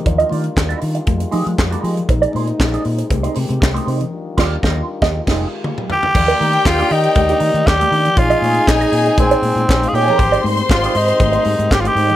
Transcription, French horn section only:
0.00 1.05 D#3 medium
0.06 1.06 G3 medium
0.06 1.07 D4 medium
0.06 2.07 F4 medium
1.07 2.08 D#3 medium
1.07 2.08 G3 medium
1.07 2.08 G#3 medium
2.09 3.10 C3 medium
2.09 4.10 G#3 medium
2.09 3.10 A#3 medium
2.09 3.10 D#4 medium
3.11 5.98 D#3 medium
3.11 4.11 C4 medium
3.11 4.11 G4 medium
4.11 5.12 G3 medium
4.11 5.12 D4 medium
4.11 5.98 F4 medium
5.13 5.98 G#3 medium
5.13 5.98 G4 medium
6.15 8.15 D#3 medium
6.15 8.15 A#3 medium
6.15 8.15 G4 medium
6.15 8.15 D5 medium
8.17 10.17 C#3 medium
8.17 12.15 G#3 medium
8.17 12.15 C4 medium
8.17 10.17 D#4 medium
10.20 12.15 D#3 medium
10.20 12.15 G4 medium

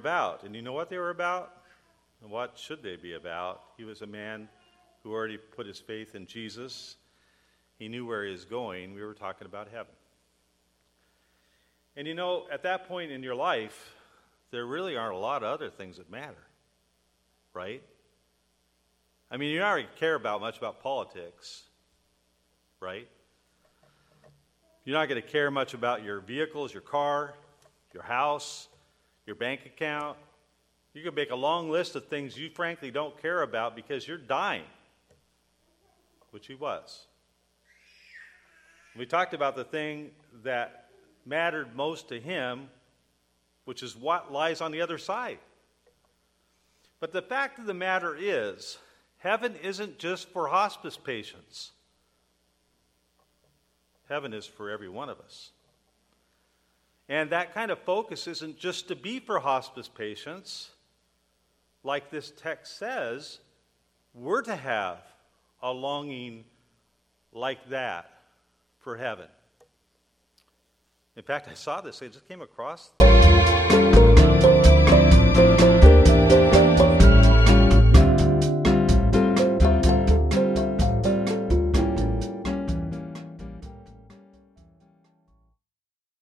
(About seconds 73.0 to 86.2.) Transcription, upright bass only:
73.00 73.20 A1 medium
73.23 73.90 E2 medium
73.93 74.15 A1 loud
74.17 74.61 D2 medium
74.65 75.09 D2 loud
75.11 75.79 A1 medium
75.82 76.04 D2 loud
76.06 76.50 E2 medium
76.53 76.97 E2 loud
77.00 77.67 A1 medium
77.71 77.93 A1 loud
77.94 78.06 D2 medium
78.19 78.41 D2 medium
78.89 79.11 A1 medium
79.60 79.82 D2 medium
79.83 79.95 D2 medium
80.08 80.30 D2 medium
80.79 81.01 A1 medium
81.50 81.72 D2 medium
81.74 81.85 A1 medium
81.96 82.19 A1 medium
82.68 82.90 E2 medium
83.39 83.61 A1 medium
83.62 83.73 A1 medium
83.86 84.08 A1 medium
84.57 84.79 E2 medium
85.28 85.50 A1 medium

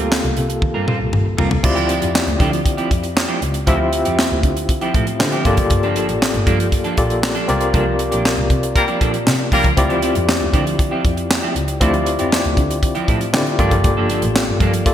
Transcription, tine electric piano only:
0.00 1.59 A#3 medium
0.00 1.60 F4 medium
0.00 1.60 G4 medium
0.00 1.60 A4 medium
1.63 3.63 C4 medium
1.63 3.63 E4 medium
1.63 3.63 F4 medium
1.63 3.64 G4 medium
1.63 3.64 D5 medium
3.67 5.17 C4 medium
3.67 5.17 E4 medium
3.67 5.17 F4 medium
3.67 5.17 G4 medium
3.67 5.17 E5 medium
5.20 5.45 C4 medium
5.20 5.45 E4 medium
5.20 5.44 F4 medium
5.20 5.44 G4 medium
5.20 5.46 C5 medium
5.45 6.94 A#3 medium
5.45 6.95 F4 medium
5.45 6.95 G4 medium
5.45 6.95 A4 medium
5.45 6.95 D5 medium
6.97 7.48 A#3 medium
6.97 7.47 F4 medium
6.97 7.48 G4 medium
6.97 7.49 A4 medium
6.97 7.48 D5 medium
7.48 9.48 C4 medium
7.48 9.48 F4 medium
7.48 9.48 G4 medium
7.48 9.48 A#4 medium
7.48 9.48 D5 medium
9.77 11.76 C4 medium
9.77 11.77 E4 medium
9.77 11.77 F4 medium
9.77 11.77 G4 medium
9.77 11.77 D5 medium
11.80 13.30 C4 medium
11.80 13.30 E4 medium
11.80 13.30 F4 medium
11.80 13.31 G4 medium
11.80 13.31 D5 medium
13.33 13.59 C4 medium
13.33 13.59 E4 medium
13.33 13.58 F4 medium
13.33 13.58 G4 medium
13.33 13.59 D5 medium
13.58 14.83 A#3 medium
13.58 14.83 F4 medium
13.58 14.84 G4 medium
13.58 14.84 A4 medium
13.58 14.84 D5 medium
14.86 14.94 A#3 medium
14.86 14.94 F4 medium
14.86 14.94 G4 medium
14.86 14.94 A4 medium
14.86 14.94 D5 medium

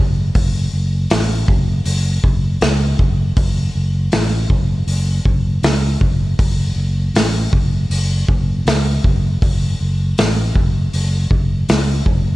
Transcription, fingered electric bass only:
0.00 0.30 F#1 medium
0.36 0.68 F#1 medium
0.73 1.05 F#1 medium
1.11 1.43 A1 medium
1.48 1.80 F#1 medium
1.86 2.18 F#1 medium
2.24 2.56 F#1 medium
2.61 2.93 C#2 medium
2.99 3.31 F#1 medium
3.37 3.69 F#1 medium
3.75 4.07 F#1 medium
4.13 4.45 A1 medium
4.50 4.82 F#1 medium
4.87 5.20 F#1 medium
5.25 5.58 F#1 medium
5.63 5.95 C#2 medium
6.01 6.33 F#1 medium
6.39 6.71 F#1 medium
6.76 7.08 F#1 medium
7.14 7.47 A1 medium
7.53 7.85 F#1 medium
7.90 8.22 F#1 medium
8.29 8.60 F#1 medium
8.66 8.98 C#2 medium
9.05 9.36 F#1 medium
9.42 9.74 F#1 medium
9.81 10.12 F#1 medium
10.18 10.50 A1 medium
10.56 10.88 F#1 medium
10.94 11.25 F#1 medium
11.31 11.63 F#1 medium
11.69 12.01 C#2 medium
12.07 12.36 F#1 medium

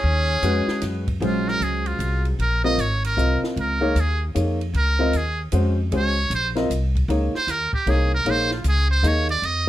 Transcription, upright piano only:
0.43 1.03 G#3 medium
0.43 1.03 C#4 medium
0.43 1.03 F#4 medium
0.43 1.03 B4 medium
1.21 2.31 F#3 medium
1.21 2.31 G#3 medium
1.21 2.31 C#4 medium
1.21 2.31 C5 medium
2.64 2.77 C4 medium
2.64 2.77 F4 medium
2.64 2.77 A#4 medium
2.64 2.77 D#5 medium
3.17 3.77 C4 medium
3.17 3.77 F4 medium
3.17 3.77 A#4 medium
3.17 3.77 D#5 medium
3.81 3.94 A#3 medium
3.81 3.94 D#4 medium
3.81 3.94 G#4 medium
3.81 3.94 C#5 medium
4.35 4.58 A#3 medium
4.35 4.58 D#4 medium
4.35 4.58 G#4 medium
4.35 4.58 C#5 medium
4.99 5.12 C4 medium
4.99 5.12 F4 medium
4.99 5.12 A#4 medium
4.99 5.12 D#5 medium
5.52 5.75 G#3 medium
5.52 5.75 C#4 medium
5.52 5.76 F#4 medium
5.52 5.76 C5 medium
5.92 6.15 G#3 medium
5.92 6.15 C#4 medium
5.92 6.15 F#4 medium
5.92 6.15 C5 medium
6.55 6.68 C4 medium
6.55 6.68 F4 medium
6.55 6.68 A#4 medium
6.55 6.69 D#5 medium
7.09 7.32 A#3 medium
7.09 7.32 D#4 medium
7.09 7.32 G#4 medium
7.09 7.32 C#5 medium
7.87 8.10 A#3 medium
7.87 8.10 D#4 medium
7.87 8.10 G#4 medium
7.87 8.10 C#5 medium
8.26 8.49 A#3 medium
8.26 8.49 D#4 medium
8.26 8.49 G#4 medium
8.26 8.49 C#5 medium
9.03 9.26 A#3 medium
9.03 9.27 D#4 medium
9.03 9.27 G#4 medium
9.03 9.27 D#5 medium

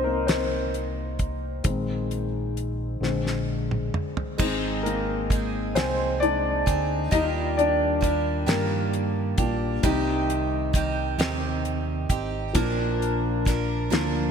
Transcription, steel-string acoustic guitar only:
4.38 5.29 G#3 medium
4.38 5.29 C4 medium
4.38 5.31 D#4 medium
4.38 5.31 G#4 medium
5.30 5.76 G#3 soft
5.30 5.76 C4 soft
5.30 5.75 D#4 soft
5.30 5.74 G#4 soft
5.75 6.67 G#3 soft
5.75 6.67 C4 soft
5.75 6.67 D#4 medium
5.75 6.65 G#4 medium
6.66 7.11 C4 soft
6.66 7.12 D#4 soft
6.66 7.12 G#4 soft
7.11 8.06 D#3 medium
7.11 8.00 G3 medium
7.11 8.01 A#3 medium
7.11 8.01 D4 medium
7.11 8.03 G4 medium
8.01 8.47 G3 medium
8.01 8.46 A#3 medium
8.01 8.45 D4 medium
8.01 8.45 G4 medium
8.46 9.42 D#3 soft
8.46 9.83 G3 soft
8.46 9.38 A#3 soft
8.46 9.38 D4 medium
8.46 9.37 G4 medium
9.38 9.84 A#3 soft
9.38 9.84 D4 soft
9.38 9.83 G4 soft
9.83 10.74 C3 medium
9.83 10.72 D#3 medium
9.83 10.73 C4 medium
9.83 10.74 D#4 medium
9.83 10.74 G4 medium
10.73 11.19 D#3 medium
10.73 11.18 C4 medium
10.73 11.18 D#4 medium
10.73 11.17 G4 medium
11.19 12.10 C3 soft
11.19 12.10 D#3 medium
11.19 12.10 C4 medium
11.19 12.09 D#4 medium
11.19 12.08 G4 medium
12.09 12.55 C4 soft
12.09 12.56 D#4 soft
12.09 12.55 G4 medium
12.55 13.46 A#2 medium
12.55 13.44 F3 medium
12.55 13.45 A#3 medium
12.55 13.46 D4 medium
12.55 13.47 A#4 medium
13.45 13.91 F3 medium
13.45 13.90 A#3 medium
13.45 13.90 D4 medium
13.45 13.89 A#4 medium
13.90 14.30 A#2 soft
13.90 14.30 F3 medium
13.90 14.30 A#3 medium
13.90 14.30 D4 medium
13.90 14.30 A#4 medium

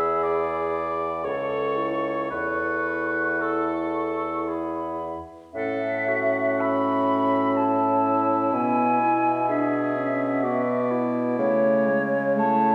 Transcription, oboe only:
0.00 0.25 E5 medium
0.23 1.26 D5 medium
1.25 2.30 C#5 medium
2.30 3.43 B4 medium
3.41 4.48 A4 medium
5.56 6.61 F#5 medium
6.59 8.53 E5 medium
8.53 10.45 E5 medium
10.44 12.09 D5 medium
12.37 12.75 C#5 medium

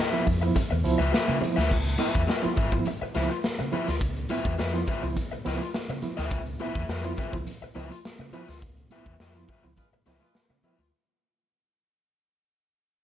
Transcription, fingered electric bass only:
0.28 0.51 F2 medium
0.71 0.82 E2 medium
0.85 0.98 C#2 medium
0.99 1.11 C#2 medium
1.29 1.40 C#3 medium
1.58 1.69 D2 medium
1.71 1.95 C#2 loud
2.15 2.26 E2 medium
2.45 muted fingered electric bass stroke soft
2.57 2.81 G#1 loud
3.02 muted fingered electric bass stroke medium
3.16 3.28 C#2 medium
3.60 3.71 C#3 loud
3.88 4.01 D2 medium
4.01 4.25 C#2 loud
4.45 4.56 E2 medium
4.60 4.83 F2 medium
5.04 5.14 C#2 medium
5.32 muted fingered electric bass stroke medium
5.46 5.58 C#2 medium
5.89 6.00 C#3 loud
6.18 6.31 D2 medium
6.31 6.55 C#2 loud
6.76 6.87 E2 medium
6.89 7.12 F2 medium
7.33 7.44 C#2 medium
7.62 muted fingered electric bass stroke medium
7.76 7.88 C#2 medium
8.19 8.31 C#3 loud
8.49 8.62 D2 medium
8.62 8.86 C#2 loud
9.06 9.17 E2 medium
9.20 9.44 F2 medium
9.64 9.75 C#2 medium
9.93 muted fingered electric bass stroke soft
10.06 10.19 C#2 medium
10.50 10.61 C#3 loud
10.79 10.90 D2 medium

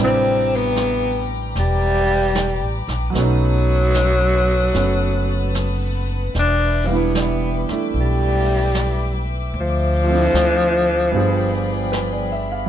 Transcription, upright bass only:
0.00 1.52 A1 medium
1.55 2.57 E1 medium
2.61 2.86 A1 soft
2.88 3.12 A#1 medium
3.14 4.70 B1 medium
4.74 6.31 F#1 medium
6.35 7.66 E1 medium
7.70 muted upright bass stroke soft
7.94 9.50 B1 medium
9.54 10.30 D2 medium
10.34 11.09 D2 medium
11.13 12.67 G1 medium

